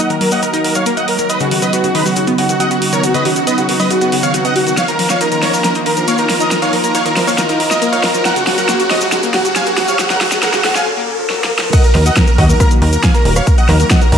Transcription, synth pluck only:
0.10 0.17 D#3 medium
0.21 0.28 F#3 loud
0.32 0.36 A#3 medium
0.43 0.45 D#3 medium
0.53 0.58 D#4 loud
0.64 0.71 D#3 medium
0.75 0.80 F#3 medium
0.86 0.91 A#3 loud
0.97 1.04 D#4 medium
1.19 1.25 F#3 medium
1.40 1.45 C#3 loud
1.51 1.54 D#3 medium
1.62 1.65 F#3 medium
1.73 1.78 B3 loud
1.84 1.91 C#3 medium
1.95 2.01 D#3 loud
2.06 2.10 F#3 medium
2.17 2.19 C#3 medium
2.27 2.32 B3 loud
2.38 2.45 C#3 medium
2.49 2.54 D#3 medium
2.60 2.64 F#3 loud
2.71 2.78 B3 medium
2.93 2.99 D#3 medium
3.14 3.19 C#3 loud
3.25 3.28 D#3 medium
3.36 3.39 F#3 medium
3.47 3.51 B3 loud
3.58 3.65 C#3 medium
3.69 3.75 D#3 medium
3.80 3.84 F#3 medium
3.90 3.93 C#3 medium
4.01 4.06 B3 loud
4.12 4.19 C#3 medium
4.23 4.28 D#3 medium
4.34 4.38 F#3 loud
4.45 4.51 B3 medium
4.66 4.73 D#3 medium
4.88 4.93 D#3 loud
4.99 5.02 F3 medium
5.10 5.13 A#3 medium
5.21 5.25 D#4 loud
5.32 5.38 D#3 medium
5.43 5.49 F3 loud
5.53 5.58 A#3 medium
5.64 5.67 D#3 medium
5.75 5.80 D#4 loud
5.86 5.93 D#3 medium
5.97 6.01 F3 medium
6.08 6.12 A#3 loud
6.19 6.25 D#4 medium
6.40 6.47 F3 medium
6.62 6.67 D#3 loud
6.73 6.76 F3 medium
6.84 6.87 A#3 medium
6.95 6.99 D#4 loud
7.06 7.12 D#3 medium
7.16 7.23 F3 loud
7.27 7.32 A#3 medium
7.38 7.41 D#3 medium
7.49 7.54 D#4 loud
7.60 7.67 D#3 medium
7.71 7.75 F3 medium
7.82 7.86 A#3 loud
7.93 7.99 D#4 medium
8.14 8.21 F3 medium
8.36 8.41 C#3 loud
8.47 8.50 F3 medium
8.58 8.61 F#3 medium
8.69 8.73 A#3 loud
8.80 8.86 C#3 medium
8.90 8.97 F3 loud
9.01 9.06 F#3 medium
9.12 9.15 C#3 medium
9.23 9.28 A#3 loud
9.34 9.41 C#3 medium
9.45 9.49 F3 medium
9.56 9.60 F#3 loud
9.67 9.73 A#3 medium
9.88 9.95 F3 medium
10.10 10.15 C#3 loud
10.21 10.24 F3 medium
10.32 10.34 F#3 medium
10.43 10.47 A#3 loud
10.54 10.60 C#3 medium
10.64 10.71 F3 loud
10.75 10.80 F#3 medium
10.86 10.89 C#3 medium
10.97 11.01 A#3 loud
11.08 11.15 C#3 medium
11.19 11.23 F3 medium
11.30 11.34 F#3 loud
11.40 11.47 A#3 medium
11.62 11.69 F3 medium

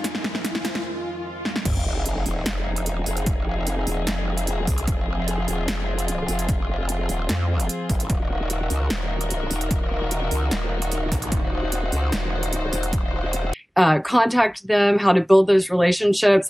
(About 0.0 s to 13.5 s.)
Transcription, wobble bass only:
1.65 2.24 F1 medium
2.26 2.44 D#1 loud
2.46 2.88 F1 loud
2.88 3.05 E1 loud
3.06 3.25 F1 loud
3.26 3.85 F1 loud
3.87 4.05 D#1 loud
4.07 4.49 F1 loud
4.49 4.66 E1 loud
4.67 4.86 C2 loud
4.88 5.46 F1 loud
5.48 5.67 D#1 loud
5.68 6.27 F1 loud
6.28 6.47 F1 loud
6.49 7.07 F1 loud
7.09 7.28 D#1 loud
7.29 7.68 F2 loud
7.89 8.08 G#1 loud
8.10 8.69 D#1 loud
8.70 8.89 C#2 loud
8.90 9.49 D#1 loud
9.51 9.69 D#1 loud
9.71 10.30 D#1 medium
10.31 10.50 C#2 loud
10.51 10.93 D#1 loud
10.93 11.10 D1 loud
11.12 11.30 A#1 loud
11.32 11.91 D#1 loud
11.92 12.11 C#2 loud
12.12 12.71 D#1 loud
12.73 12.91 D#1 loud
12.93 13.52 D#1 loud

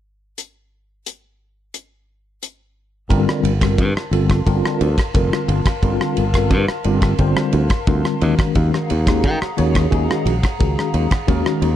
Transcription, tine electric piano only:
3.09 3.50 D3 loud
3.09 3.50 G3 medium
3.09 3.50 C4 medium
3.09 3.51 F4 medium
3.09 3.51 A#4 loud
3.60 3.88 D3 medium
3.60 3.88 G3 medium
3.60 3.88 C4 medium
3.60 3.88 F4 medium
3.60 3.89 A#4 medium
3.96 4.04 F4 soft
3.96 4.05 A#4 soft
4.11 4.39 D3 medium
4.11 4.39 G3 medium
4.11 4.39 C4 medium
4.11 4.39 F4 medium
4.11 4.39 A4 loud
4.45 4.86 D3 loud
4.45 4.87 G3 medium
4.45 4.87 C4 medium
4.45 4.87 F4 medium
4.45 4.87 A#4 medium
4.97 5.06 F4 soft
4.97 5.06 A4 soft
5.15 5.69 D3 medium
5.15 5.69 G3 medium
5.15 5.69 C4 medium
5.15 5.69 F4 medium
5.15 5.69 A#4 medium
5.83 6.23 D3 medium
5.83 6.23 G3 medium
5.83 6.23 C4 medium
5.83 6.24 F4 medium
5.83 6.24 A#4 loud
6.33 6.61 D3 medium
6.33 6.61 G3 medium
6.33 6.61 C4 medium
6.33 6.61 F4 medium
6.33 6.62 A#4 medium
6.69 6.77 C5 soft
6.85 7.12 D3 medium
6.85 7.12 G3 medium
6.85 7.12 C4 medium
6.85 7.12 F4 medium
6.85 7.13 G4 medium
7.19 7.59 D3 medium
7.19 7.60 G3 loud
7.19 7.60 C4 medium
7.19 7.60 F4 medium
7.19 7.60 C5 loud
7.70 7.78 F4 soft
7.70 7.79 G4 soft
7.87 8.21 D3 medium
7.87 8.21 G3 medium
7.87 8.21 C4 medium
7.87 8.22 F4 medium
7.87 8.21 A#4 medium
8.21 8.89 D#3 medium
8.21 8.90 G#3 medium
8.21 8.90 C#4 medium
8.21 8.90 F#4 medium
8.21 8.90 A#4 medium
9.07 9.34 D#3 medium
9.07 9.34 G#3 medium
9.07 9.34 C#4 medium
9.07 9.34 F#4 medium
9.07 9.34 G#4 medium
9.42 9.49 F#4 soft
9.42 9.50 A#4 soft
9.57 9.84 D#3 medium
9.57 9.84 G#3 medium
9.57 9.85 C#4 medium
9.57 9.85 F#4 medium
9.57 9.85 C#5 loud
9.91 10.32 D#3 medium
9.91 10.32 G#3 medium
9.91 10.32 C#4 medium
9.91 10.32 F#4 medium
9.91 10.32 G#4 loud
10.41 10.50 F#4 soft
10.41 10.51 C5 soft
10.59 11.13 D#3 medium
10.59 11.14 G#3 medium
10.59 11.14 C#4 medium
10.59 11.14 F#4 medium
10.59 11.14 G#4 medium
11.27 11.68 D#3 medium
11.27 11.68 G#3 medium
11.27 11.69 C#4 medium
11.27 11.69 F#4 medium
11.27 11.69 A#4 loud

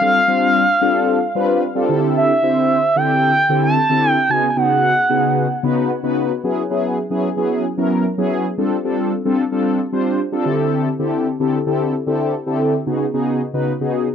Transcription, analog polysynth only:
0.01 0.19 G3 medium
0.01 0.20 C4 medium
0.01 0.20 D4 medium
0.01 0.20 F4 medium
0.01 0.20 A4 medium
0.28 0.65 G3 medium
0.28 0.65 C4 medium
0.28 0.65 D4 medium
0.28 0.65 F4 medium
0.28 0.65 C5 medium
0.81 1.18 G3 medium
0.81 1.18 C4 medium
0.81 1.18 D4 medium
0.81 1.19 F4 medium
0.81 1.19 A4 loud
1.35 1.63 G3 loud
1.35 1.63 C4 medium
1.35 1.63 D4 medium
1.35 1.63 F4 medium
1.35 1.63 B4 loud
1.75 1.89 G3 medium
1.75 1.88 C4 loud
1.75 1.89 D4 medium
1.75 1.89 F4 medium
1.75 1.88 A4 loud
1.89 2.32 D3 loud
1.89 2.32 C4 medium
1.89 2.32 E4 medium
1.89 2.32 G4 medium
1.89 2.32 A4 loud
2.42 2.79 D3 medium
2.42 2.79 C4 medium
2.42 2.79 E4 medium
2.42 2.80 G4 medium
2.42 2.80 C5 medium
2.96 3.33 D3 medium
2.96 3.33 C4 medium
2.96 3.33 E4 medium
2.96 3.33 G4 medium
2.96 3.33 A4 medium
3.49 3.77 D3 medium
3.49 3.77 C4 medium
3.49 3.77 E4 medium
3.49 3.77 G4 medium
3.49 3.77 A4 medium
3.89 4.17 D3 medium
3.89 4.17 C4 medium
3.89 4.17 E4 medium
3.89 4.18 G4 medium
3.89 4.18 A4 medium
4.29 4.48 C#3 medium
4.29 4.48 B3 medium
4.29 4.48 D#4 medium
4.29 4.48 F#4 medium
4.29 4.48 G#4 medium
4.56 4.93 C#3 medium
4.56 4.93 B3 medium
4.56 4.93 D#4 medium
4.56 4.93 F#4 medium
4.56 4.94 G#4 medium
5.09 5.47 C#3 medium
5.09 5.47 B3 medium
5.09 5.47 D#4 medium
5.09 5.47 F#4 medium
5.09 5.47 G#4 medium
5.63 5.91 C#3 loud
5.63 5.91 B3 medium
5.63 5.91 D#4 medium
5.63 5.91 F#4 medium
5.63 5.91 B4 loud
6.03 6.31 C#3 medium
6.03 6.31 B3 medium
6.03 6.31 D#4 medium
6.03 6.31 F#4 medium
6.03 6.32 B4 loud
6.44 6.62 F#3 medium
6.44 6.62 B3 medium
6.44 6.62 C#4 medium
6.44 6.63 E4 medium
6.44 6.63 G#4 loud
6.70 6.98 F#3 medium
6.70 6.98 B3 medium
6.70 6.98 C#4 medium
6.70 6.98 E4 medium
6.70 6.99 G#4 medium
7.10 7.29 F#3 medium
7.10 7.29 B3 medium
7.10 7.29 C#4 medium
7.10 7.29 E4 medium
7.10 7.29 G#4 loud
7.36 7.65 F#3 medium
7.36 7.65 B3 medium
7.36 7.65 C#4 medium
7.36 7.65 E4 medium
7.36 7.65 G#4 loud
7.77 8.05 F#3 medium
7.77 8.05 B3 medium
7.77 8.06 C#4 medium
7.77 8.06 E4 medium
7.77 8.06 A#4 loud
8.18 8.46 F#3 loud
8.18 8.46 B3 medium
8.18 8.46 C#4 medium
8.18 8.46 E4 medium
8.18 8.46 G#4 loud
8.58 8.76 G3 medium
8.58 8.77 C4 medium
8.58 8.77 D4 medium
8.58 8.77 F4 medium
8.58 8.77 A4 medium
8.84 9.12 G3 medium
8.84 9.12 C4 medium
8.84 9.13 D4 medium
8.84 9.13 F4 medium
8.84 9.13 A4 medium
9.25 9.44 G3 loud
9.25 9.44 C4 medium
9.25 9.44 D4 medium
9.25 9.44 F4 medium
9.25 9.44 A4 loud
9.51 9.79 G3 medium
9.51 9.79 C4 medium
9.51 9.80 D4 medium
9.51 9.80 F4 medium
9.51 9.80 A4 loud
9.92 10.20 G3 loud
9.92 10.20 C4 medium
9.92 10.20 D4 medium
9.92 10.20 F4 medium
9.92 10.20 C5 loud
10.32 10.46 G3 loud
10.32 10.45 C4 medium
10.32 10.46 D4 medium
10.32 10.46 F4 medium
10.32 10.45 A4 loud
10.45 10.88 D3 medium
10.45 10.89 C4 medium
10.45 10.89 E4 medium
10.45 10.89 G4 medium
10.45 10.89 A4 loud
10.99 11.27 D3 medium
10.99 11.27 C4 medium
10.99 11.27 E4 medium
10.99 11.27 G4 medium
10.99 11.27 A4 medium
11.40 11.58 D3 medium
11.40 11.58 C4 medium
11.40 11.58 E4 medium
11.40 11.58 G4 medium
11.40 11.58 A4 loud
11.66 11.94 D3 medium
11.66 11.94 C4 medium
11.66 11.94 E4 medium
11.66 11.94 G4 medium
11.66 11.94 A4 loud
12.06 12.34 D3 medium
12.06 12.34 C4 medium
12.06 12.34 E4 medium
12.06 12.35 G4 medium
12.06 12.35 A4 loud
12.46 12.74 D3 medium
12.46 12.74 C4 medium
12.46 12.74 E4 medium
12.46 12.75 G4 medium
12.46 12.75 A4 loud
12.86 13.05 C#3 medium
12.86 13.05 B3 medium
12.86 13.05 D#4 medium
12.86 13.05 F#4 medium
12.86 13.05 G#4 medium
13.14 13.41 C#3 medium
13.14 13.41 B3 medium
13.14 13.42 D#4 medium
13.14 13.42 F#4 medium
13.14 13.42 G#4 loud
13.53 13.72 C#3 medium
13.53 13.72 B3 medium
13.53 13.72 D#4 medium
13.53 13.72 F#4 medium
13.53 13.72 B4 medium
13.80 14.08 C#3 medium
13.80 14.08 B3 medium
13.80 14.08 D#4 medium
13.80 14.09 F#4 medium
13.80 14.09 G#4 medium

